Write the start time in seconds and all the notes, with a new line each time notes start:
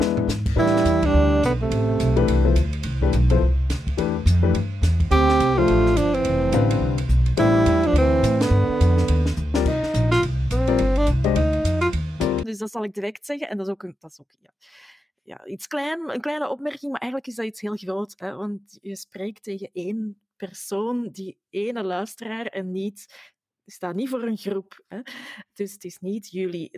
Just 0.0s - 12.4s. Already playing: G#3 B3 D4 E4 B4
0.00 E2, snare
0.17 floor tom
0.28 G#2, snare, hi-hat pedal
0.46 kick, crash
0.56 A2 E3 G3 A3 D4 E4 G4 B4
0.66 snare
0.76 snare
0.85 E2, hi-hat pedal, ride
1.03 G3 D4, kick, ride
1.14 D2
1.42 B1 B3, hi-hat pedal, ride
1.46 D3
1.62 C3 A3
1.70 A1, ride
2.00 B1, hi-hat pedal, ride
2.16 E3 A3 D4 G4 B4, ride
2.28 C2, ride
2.44 F3 B3 E4 A4 C5
2.55 D2, hi-hat pedal, ride
2.73 ride
2.83 C2, ride
3.01 E3 A3 D4 G4 B4, kick
3.13 B1, hi-hat pedal, ride
3.30 F3 B3 E4 A4 C5, ride
3.42 C2
3.70 D2, snare, hi-hat pedal, ride
3.87 kick, ride
3.97 E2 E3 A3 D4 G4 B4, ride
4.26 F2, hi-hat pedal, ride
4.43 E3 A3 D4 G4 B4
4.54 G2, ride
4.82 E2, snare, hi-hat pedal, ride
5.00 kick, ride
5.11 D2 C4 G4, ride
5.29 snare
5.40 C2, hi-hat pedal, ride
5.57 F3 A3 D4 F4 G4 C5
5.68 A1, ride
5.86 snare
5.97 G1 F3 D4, hi-hat pedal, ride
6.14 E3 C4, ride
6.25 F1, ride
6.52 A1 D3 G3 C4 B4 F5, hi-hat pedal, ride
6.70 ride
6.80 C2
6.98 ride
7.09 B1, hi-hat pedal
7.26 ride
7.37 A1 E3 G3 A3 D4 E4 G4 C5, ride
7.66 E2, hi-hat pedal, ride
7.83 F3 D4, ride
7.93 D2, ride
7.98 E3 C4
8.23 A2, hi-hat pedal, ride
8.41 D3 B3, snare, ride
8.50 G2
8.69 muted upright bass stroke
8.80 F2, hi-hat pedal, ride
8.97 snare
9.08 D#2, ride
9.26 snare
9.37 D2, hi-hat pedal
9.54 G3 C4 F4 A#4 D5, snare
9.66 C2 D#4, kick, crash
9.83 muted upright bass stroke, snare
9.94 A#1, hi-hat pedal, ride
10.12 F4, snare, ride
10.22 C2, ride
10.50 A#1 C4, hi-hat pedal, ride
10.67 G3 C4 F4 A#4 D5, ride
10.78 G1, ride
10.96 D4, ride
11.06 C2, hi-hat pedal, ride
11.24 G#3 D4 G4 C5 D#5, ride
11.35 D2 D#4, ride
11.53 ride
11.64 F2, hi-hat pedal, ride
11.81 F4, ride
11.93 D#2, ride
12.20 D2 G3 C4 F4 A#4 D5, hi-hat pedal, ride
12.38 ride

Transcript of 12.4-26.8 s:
Dus dat zal ik direct zeggen. En dat is ook, een, dat is ook ja, ja, iets klein, een kleine opmerking, maar eigenlijk is dat iets heel groot. Hè, want je spreekt tegen één persoon, die ene luisteraar, en niet, staat niet voor een groep. Hè. Dus het is niet jullie.